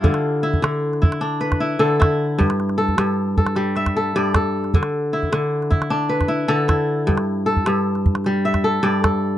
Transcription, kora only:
<<
  \new Staff \with { instrumentName = "Kora" } { \time 12/8 \key g \mixolydian \tempo 4. = 102 e'16 r8. e'4. e'4 b'8 e'8 a'8 e'4~ | e'8 r8 a'4. a'4 e''8 a'8 d''8 a'4~ | a'8 r8 e'4. e'4 b'8 e'8 a'8 e'4~ | e'8 r8 a'4. r4 e''8 a'8 d''8 a'4 | }
  \new Staff \with { instrumentName = "Kora" } { \clef bass \time 12/8 \key g \mixolydian d4 r8 d4 r8 d'4 r8 d4 r8 | g,4 r8 g,4 r8 g4 r8 g,4 r8 | d4 r8 d4 r8 d'4 r8 d4 r8 | g,4 r8 g,4 r8 g4 r8 g,4 r8 | }
>>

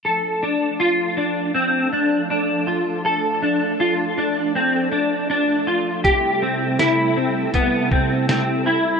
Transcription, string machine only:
\new Staff \with { instrumentName = "String machine" } { \time 4/4 \key d \minor \tempo 4 = 80 << { <f d' a'>1~ | <f d' a'>1 | <c g e' a'>1 | } \\ { a1~ | a1~ | a1 | } >> }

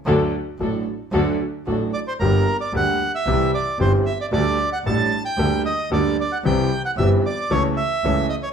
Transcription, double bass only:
\new Staff \with { instrumentName = "Double bass" } { \clef bass \time 4/4 \key g \minor \tempo 4 = 113 d,8 r8 a,,8 r8 d,8 r8 a,,8 r8 | g,,8 r8 d,8 r8 c,8 r8 g,,8 r8 | d,8 r8 a,,8 r8 d,8 r8 d,8 r8 | c,8 r8 g,,8 r8 cis,8 r8 cis,8 r8 | }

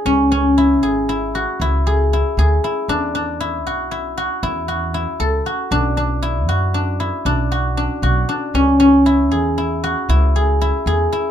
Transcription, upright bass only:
\new Staff \with { instrumentName = "Upright bass" } { \clef bass \time 11/8 \key cis \phrygian \tempo 4 = 117 cis,4. gis,,4. cis,4. d,8 r8 | e,4. b,,4. e,4. cis,8 r8 | b,,4. fis,4. b,,4. b,,8 r8 | cis,4. e,4. cis,4. e,8 r8 | }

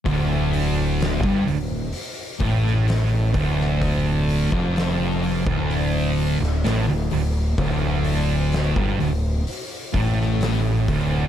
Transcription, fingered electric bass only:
\new Staff \with { instrumentName = "Fingered electric bass" } { \clef bass \time 4/4 \key d \minor \tempo 4 = 64 d,,4~ d,,16 g,,16 d,,8 r8 a,,4 d,,8~ | d,,8. f,,4 d,,4 d,,16 a,,16 d,,16 d,,8 | d,,4~ d,,16 g,,16 d,,8 r8 a,,4 d,,8 | }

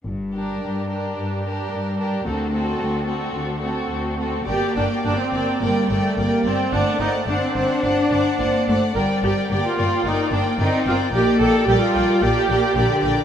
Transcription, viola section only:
\new Staff \with { instrumentName = "Viola section" } { \time 4/4 \key g \minor \tempo 4 = 109 r8 d'4 d'4 d'4 d'8 | c'8 c'4 c'4 c'4 c'8 | g'8 d'8 d'16 c'8. bes8 a8 bes8 c'8 | d'8 ees'8 d'16 c'8. d'4. r8 |
bes'8 g'8 g'16 f'8. ees'8 d'8 ees'8 f'8 | g'8 a'8 g'16 f'8. g'4. r8 | }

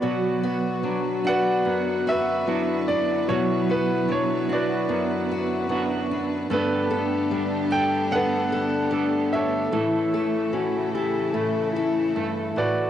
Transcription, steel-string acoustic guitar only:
\new Staff \with { instrumentName = "Steel-string acoustic guitar" } { \time 4/4 \key b \minor \tempo 4 = 74 << { b8 fis'4 d'4 fis'4 d'8 | b8 fis'4 d'4 fis'4 d'8 | a8 a'4 d'4 a'4 d'8 | a8 a'4 e'4 a'4. | } \\ { b,4 fis4 fis,4 fis4 | b,4 fis4 fis,4 fis4 | g,4 g4 d4 g4 | a,4 e4 a,4 g,8 a,8 | } >> }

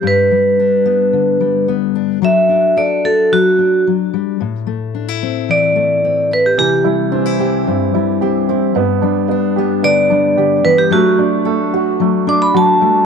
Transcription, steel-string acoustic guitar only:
\new Staff \with { instrumentName = "Steel-string acoustic guitar" } { \time 4/4 \key g \major \tempo 4 = 110 << { r4 d'8 b4. b8 d'8 | <d' fis' a'>4 a'8 fis'2~ fis'8 | r4 d'16 e'16 c'4. c'8 e'8 | r4 d'16 e'16 c'4. c'8 e'8 |
r4 d'8 b2~ b8 | d'8 r8 a'8 fis'2~ fis'8 | } \\ { g,8 g4. d8 g4. | fis8 d'4. fis8 d'8 fis8 g8 | a,8 a4. e8 a4. | c8 g4. g,8 g4. |
g,8 g4. d8 g8 d8 e8 | fis8 d'4. fis8 d'8 fis8 g8 | } >> }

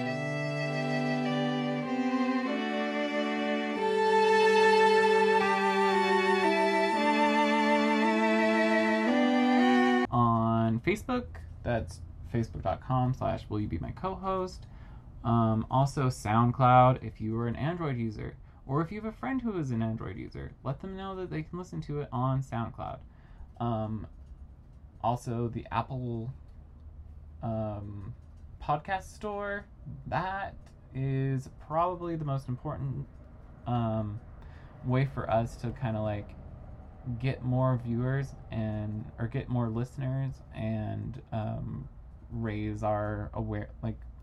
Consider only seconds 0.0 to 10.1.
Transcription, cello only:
\new Staff \with { instrumentName = "Cello" } { \time 3/4 \key e \minor \tempo 4 = 57 d4 d8 c'8 d'4 | a'4. g'8 fis'8 e'8 | d'4 e'4 d'8 fis'8 | }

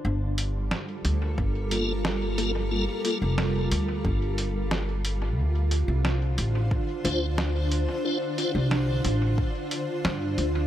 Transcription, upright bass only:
\new Staff \with { instrumentName = "Upright bass" } { \clef bass \time 4/4 \key g \minor \tempo 4 = 90 g,,4 r8 d,8 g,,2~ | g,,16 r8 f,,8. d,8 g,,2 | d,8. c,8. a,,8 r8 d,4~ d,16 r16 | r8. c,8. a,,8 r4 g,8 d,8 | }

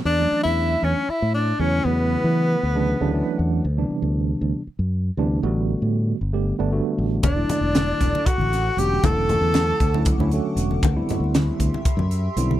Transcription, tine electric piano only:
<<
  \new Staff \with { instrumentName = "Tine electric piano" } { \time 7/8 \key e \minor \tempo 4 = 117 r2. r8 | r2 r8 d''8 fis''8 | r2. r8 | r2. r8 |
r2. r8 | r2. r8 | r2. r8 | }
  \new Staff \with { instrumentName = "Tine electric piano" } { \time 7/8 \key e \minor r16 <e fis a cis' d'>4. r4 r16 <cis e fis a e'>8 | <cis e fis a e'>4. r16 <cis e fis a d'>8 <cis e fis a d'>16 <e fis a cis' d'>4 | r16 <c e g b d'>4. r4 r16 <c e g b d'>8 | <d g a b fis'>4. r16 <d g a b g'>8 <d g a b d'>16 <d g a b fis'>4 |
r16 <d fis a d' e'>4. r4 r16 <d fis a cis' fis'>8 | <d fis a cis' e'>4. r16 <d fis a cis' e'>8 <d fis a cis' e'>16 <d fis a cis' fis'>4 | r16 <d g b c' e'>4. r4 r16 <d g b c' e'>8 | }
>>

